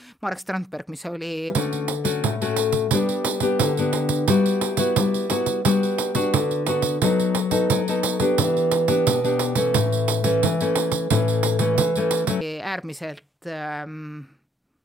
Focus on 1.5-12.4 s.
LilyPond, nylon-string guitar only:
\new Staff \with { instrumentName = "Nylon-string guitar" } { \time 4/4 \key d \major \tempo 4 = 88 << { <a cis' fis'>8 r16 <a cis' fis'>8 <a cis' fis'>8. <b d' g'>8. <b d' g'>8 <b d' g'>8. | <b e' fis'>8. <b e' fis'>8. <b e' fis'>8 <b d' fis'>8. <b d' fis'>8. <b d' fis'>8 | <b dis' a'>8 r16 <b dis' a'>8 <b dis' a'>8 <b d' g'>4 <b d' g'>8 <b d' g'>8 <e a cis'>16~ | <e a cis'>8. <e a cis'>8 <e a cis'>8. <e a cis'>8. <e a cis'>8 <e a cis'>8 <fis a cis'>16 | } \\ { d4 a,4 g4 d4 | g4 g4 g4 d4 | fis4 fis4 e4 b,4 | a,4 e4 a,4 e4 | } >> }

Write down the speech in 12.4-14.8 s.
äärmiselt ähm,